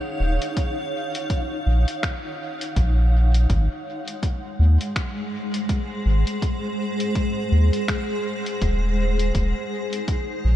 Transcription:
Already playing: ambient pad D#4 C#5 F5 F#5
0.20 sub bass D#1
0.42 closed hi-hat
0.57 kick, closed hi-hat
1.15 closed hi-hat
1.30 kick, closed hi-hat
1.67 sub bass A#1
1.88 closed hi-hat
2.03 finger snap, kick, closed hi-hat
2.61 closed hi-hat
2.76 sub bass A#1, kick, closed hi-hat
3.34 closed hi-hat
3.50 sub bass G#1, ambient pad G#3, kick, closed hi-hat
3.98 ambient pad G#4
4.08 closed hi-hat
4.23 kick, closed hi-hat
4.59 sub bass D#2
4.81 closed hi-hat
4.92 ambient pad C5, finger snap, closed hi-hat
4.96 kick
5.54 closed hi-hat
5.69 kick, closed hi-hat
6.06 sub bass G#1
6.27 closed hi-hat
6.42 kick, closed hi-hat
7.00 closed hi-hat
7.15 kick, closed hi-hat
7.52 sub bass D#2
7.73 closed hi-hat
7.88 finger snap, kick, closed hi-hat
8.46 closed hi-hat
8.62 sub bass D#1, kick, closed hi-hat
9.19 closed hi-hat
9.35 sub bass D#1, ambient pad D#4, kick, closed hi-hat
9.74 ambient pad C#5
9.93 closed hi-hat
10.08 kick, closed hi-hat
10.45 sub bass A#1

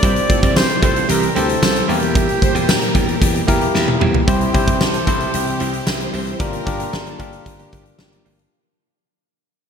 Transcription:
Already playing: flugelhorn D5
0.02 slap bass C2, string machine C3 E3 G3 E4 G4, analog polysynth G3 E4 C5, clean electric guitar G3 C4 E4 G4, tine electric piano C4 E4 G4 C5, kick, closed hi-hat
0.16 closed hi-hat
0.29 analog polysynth A3 F4 A4, muted clean electric guitar stroke, kick, closed hi-hat
0.43 slap bass C2, clean electric guitar G3 C4 E4 G4, kick, closed hi-hat
0.56 analog polysynth E3 C4 G4, flugelhorn C5, muted clean electric guitar stroke, snare, tambourine
0.69 muted clean electric guitar stroke, closed hi-hat
0.82 slap bass C2, clean electric guitar G3 C4 E4 G4, analog polysynth A3 F4 A4, flugelhorn C5, kick, closed hi-hat
0.95 clean electric guitar G3 E4 G4, closed hi-hat
1.09 slap bass C2, analog polysynth E3 C4 G4, flugelhorn A#4, closed hi-hat
1.22 muted clean electric guitar stroke, closed hi-hat
1.35 slap bass D2, clean electric guitar G3 C4 E4 G4, tine electric piano C4 E4 G4 C5, flugelhorn A4, closed hi-hat
1.49 muted clean electric guitar stroke, closed hi-hat
1.62 slap bass C2, snare, tambourine
1.75 muted clean electric guitar stroke, closed hi-hat
1.88 slap bass E2, string machine A#2 E3, clean electric guitar G3 A#3 E4 G4, tine electric piano A#3 E4 G4 A#4, flugelhorn G4, open hi-hat
2.01 muted clean electric guitar stroke, closed hi-hat
2.15 clean electric guitar G3 A#3 E4 G4, kick, closed hi-hat
2.29 closed hi-hat
2.42 violin section C5, muted clean electric guitar stroke, kick, closed hi-hat
2.55 slap bass E2, clean electric guitar G3 A#3 E4 G4, closed hi-hat
2.68 violin section A#4, muted clean electric guitar stroke, snare, tambourine
2.81 muted clean electric guitar stroke, closed hi-hat
2.94 slap bass E2, clean electric guitar G3 A#3 E4 G4, kick, closed hi-hat
3.07 clean electric guitar G3 A#3 E4 G4, closed hi-hat
3.21 slap bass E2, violin section G4, kick, closed hi-hat
3.34 muted clean electric guitar stroke, closed hi-hat
3.47 slap bass E2, clean electric guitar G3 A#3 E4 G4, tine electric piano A#3 E4 G4 A#4, violin section G4, kick, closed hi-hat
3.61 muted clean electric guitar stroke, closed hi-hat
3.74 slap bass E2, violin section E4, snare
3.87 muted clean electric guitar stroke, high tom
4.01 slap bass E2, clean electric guitar G3 A#3 E4 G4, mid tom
4.14 muted clean electric guitar stroke, floor tom
4.27 slap bass C2, string machine C3 E3 G3 E4 G4, clean electric guitar G3 C4 E4 G4, analog polysynth G3 E4 C5, tine electric piano C4 E4 G4 C5, violin section G4, kick, closed hi-hat
4.41 closed hi-hat
4.53 slap bass C2, tine electric piano C4 E4 G4 C5, muted clean electric guitar stroke, kick, closed hi-hat
4.67 clean electric guitar G3 C4 E4 G4, kick, closed hi-hat
4.81 slap bass C2, violin section A4, muted clean electric guitar stroke, snare, tambourine
4.94 muted clean electric guitar stroke, closed hi-hat
5.07 slap bass C2, clean electric guitar G3 C4 E4 G4, tine electric piano C4 E4 G4 C5, kick, closed hi-hat
5.20 clean electric guitar G3 C4 E4 G4, closed hi-hat
5.33 slap bass C2, violin section G4, closed hi-hat
5.47 muted clean electric guitar stroke, closed hi-hat
5.60 slap bass C2, clean electric guitar G3 C4 E4 G4, closed hi-hat
5.73 muted clean electric guitar stroke, closed hi-hat
5.87 slap bass C2, violin section C5, snare, tambourine
6.00 muted clean electric guitar stroke, closed hi-hat
6.13 slap bass C2, clean electric guitar G3 C4 E4 G4, open hi-hat
6.27 muted clean electric guitar stroke, closed hi-hat
6.39 slap bass G1, string machine D3 A#3 F4, clean electric guitar F3 A#3 D4 G4, analog polysynth A#3 G4 D5, tine electric piano D4 F4 G4 A#4, violin section A#4, kick, closed hi-hat
6.53 closed hi-hat
6.66 slap bass G1, tine electric piano D4 F4 G4 A#4, muted clean electric guitar stroke, kick, closed hi-hat
6.80 clean electric guitar F3 A#3 D4 G4, closed hi-hat
6.93 slap bass G1, violin section A4, snare
7.06 muted clean electric guitar stroke, closed hi-hat
7.19 slap bass G1, clean electric guitar F3 A#3 D4 G4, tine electric piano D4 F4 G4 A#4, kick, closed hi-hat
7.33 closed hi-hat
7.46 slap bass G1, violin section G4, kick, closed hi-hat
7.59 clean electric guitar F3 A#3 D4 G4, closed hi-hat
7.72 slap bass G1, clean electric guitar F3 A#3 D4 G4, kick, closed hi-hat
7.85 muted clean electric guitar stroke, closed hi-hat
7.99 slap bass G1, violin section G4, snare
8.12 muted clean electric guitar stroke, closed hi-hat
8.25 slap bass G1, clean electric guitar F3 A#3 D4 G4, violin section F4, open hi-hat
8.39 muted clean electric guitar stroke, closed hi-hat

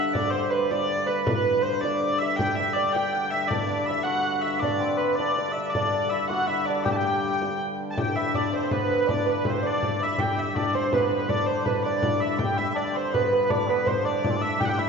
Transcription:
Already playing: harmonium G2 D3, hurdy-gurdy E5, lute E5
0.13 hurdy-gurdy D5, lute D5, frame drum
0.30 hurdy-gurdy C5, lute C5, frame drum
0.50 hurdy-gurdy B4, frame drum
0.71 hurdy-gurdy D5, lute D5, frame drum
0.90 frame drum
1.07 hurdy-gurdy B4, lute B4, frame drum
1.26 hurdy-gurdy B4, lute B4, frame drum
1.46 frame drum
1.62 hurdy-gurdy C5, lute C5, frame drum
1.81 hurdy-gurdy D5, lute D5, frame drum
2.02 frame drum
2.18 hurdy-gurdy E5, lute E5
2.36 hurdy-gurdy G5, lute G5, frame drum
2.56 hurdy-gurdy E5
2.60 lute E5
2.73 hurdy-gurdy D5, lute D5
2.93 hurdy-gurdy G5, lute G5, frame drum
3.15 lute F#5
3.31 hurdy-gurdy E5, lute E5, frame drum
3.48 harmonium G2 D3, muted trumpet D4, hurdy-gurdy D5, frame drum
3.53 lute D5
3.69 muted trumpet D4, frame drum
3.86 muted trumpet E4, hurdy-gurdy E5, frame drum
3.90 lute E5
4.03 muted trumpet F#4, hurdy-gurdy F#5, frame drum
4.10 lute F#5
4.26 frame drum
4.41 hurdy-gurdy E5, frame drum
4.47 lute E5
4.60 muted trumpet D4, hurdy-gurdy D5, frame drum
4.64 lute D5
4.81 muted trumpet C4, frame drum
4.97 hurdy-gurdy B4, lute B4, frame drum
5.16 muted trumpet D4, hurdy-gurdy D5, lute D5, frame drum
5.30 muted trumpet E4
5.37 muted trumpet D4, lute D5, frame drum
5.52 hurdy-gurdy E5, frame drum
5.57 lute E5
5.70 hurdy-gurdy D5
5.75 muted trumpet D4, lute D5, frame drum
5.93 frame drum
6.08 muted trumpet E4, hurdy-gurdy E5, lute E5 F#5, frame drum
6.27 muted trumpet F#4, hurdy-gurdy F#5, lute F#5, frame drum
6.47 muted trumpet E4, hurdy-gurdy E5, lute E5, frame drum
6.65 muted trumpet D4, hurdy-gurdy D5, frame drum
6.70 lute D5
6.84 muted trumpet G4, hurdy-gurdy G5, lute G5, frame drum
6.92 hurdy-gurdy A5
6.97 muted trumpet G4, hurdy-gurdy G5
7.01 lute G5
7.24 frame drum
7.42 frame drum
7.79 frame drum
7.91 hurdy-gurdy A5
7.97 harmonium G2 D3, muted trumpet G4, lute G5, hurdy-gurdy G5, frame drum
8.16 muted trumpet E4, lute E5, hurdy-gurdy E5
8.34 muted trumpet D4, lute D5, hurdy-gurdy D5, frame drum
8.53 muted trumpet C4, lute C5, hurdy-gurdy C5, frame drum
8.71 muted trumpet B3, hurdy-gurdy B4, frame drum
8.90 lute B4, hurdy-gurdy B4, frame drum
9.07 muted trumpet D4, lute D5, hurdy-gurdy D5, frame drum
9.26 lute B4, frame drum
9.30 hurdy-gurdy B4
9.45 muted trumpet C4, frame drum
9.49 hurdy-gurdy C5
9.63 muted trumpet D4, lute D5, frame drum
9.67 hurdy-gurdy D5
9.83 frame drum
10.00 muted trumpet E4, lute E5, hurdy-gurdy E5, frame drum
10.18 muted trumpet G4, lute G5, hurdy-gurdy G5, frame drum
10.37 lute E5, hurdy-gurdy E5, frame drum
10.56 muted trumpet D4, hurdy-gurdy D5, frame drum
10.75 muted trumpet C4, lute C5, hurdy-gurdy C5, frame drum
10.93 muted trumpet B3, lute B4, hurdy-gurdy B4, frame drum
11.10 lute B4, hurdy-gurdy B4, frame drum
11.29 muted trumpet D4, hurdy-gurdy D5, lute D5, frame drum
11.47 hurdy-gurdy C5, lute C5, frame drum
11.66 hurdy-gurdy B4, lute B4, frame drum
11.83 muted trumpet D4, hurdy-gurdy D5, lute D5, frame drum
12.03 frame drum
12.20 muted trumpet E4, hurdy-gurdy E5, lute E5, frame drum
12.38 harmonium G2 D3, muted trumpet G4, hurdy-gurdy G5, lute G5, frame drum
12.56 muted trumpet E4, hurdy-gurdy E5, lute E5, frame drum
12.74 muted trumpet D4, hurdy-gurdy D5, lute D5
12.93 muted trumpet C4, lute C5, hurdy-gurdy C5, frame drum
13.13 muted trumpet B3, hurdy-gurdy B4, lute B4, frame drum
13.31 muted trumpet B3, lute B4, hurdy-gurdy B4, frame drum
13.49 muted trumpet D4, lute D5, hurdy-gurdy D5, frame drum
13.68 muted trumpet B3, lute B4, hurdy-gurdy B4, frame drum
13.86 lute C5, hurdy-gurdy C5, frame drum
14.04 muted trumpet D4, hurdy-gurdy D5, lute D5, frame drum
14.22 muted trumpet D4, frame drum
14.31 muted trumpet C4
14.37 muted trumpet D4
14.41 lute E5, hurdy-gurdy E5, frame drum
14.60 muted trumpet G4, lute G5, hurdy-gurdy G5, frame drum
14.65 hurdy-gurdy F#5 G5
14.70 muted trumpet G4, lute G5
14.78 muted trumpet E4, lute E5, hurdy-gurdy E5, frame drum

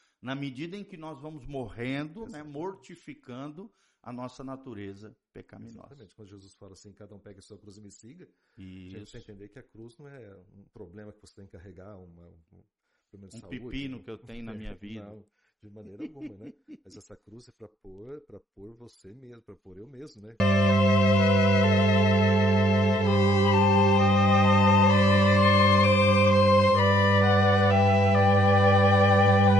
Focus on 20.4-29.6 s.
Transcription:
Already playing: cello G2, violin C5 E5, viola D5
20.69 viola C5
21.17 viola B4
21.64 viola A4
23.06 cello G2, viola G4, violin C5 B5
23.53 violin A5
23.98 viola D#5, violin G5
24.44 violin A5
24.90 viola D5, violin B5
25.37 violin C6
25.84 viola C5, violin D6
26.32 violin C6
26.78 cello G2, violin B4 B5, viola D5
27.24 violin F#5
27.70 viola E5, violin G5
28.15 viola D5
29.48 viola B4

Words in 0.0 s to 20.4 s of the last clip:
na medida em que nós vamos morrendo, né? mortificando a nossa natureza pecaminosa. Exatamente, quando Jesus fala assim, cada um pega a sua cruz e me siga, Isso. a gente precisa entender que a cruz não é um problema que você tem que carregar, uma, um, um saúde, pepino que eu tenho na minha vida. Não, de maneira alguma, né? Mas essa cruz é para pôr, para pôr você mesmo, para pôr eu mesmo, né?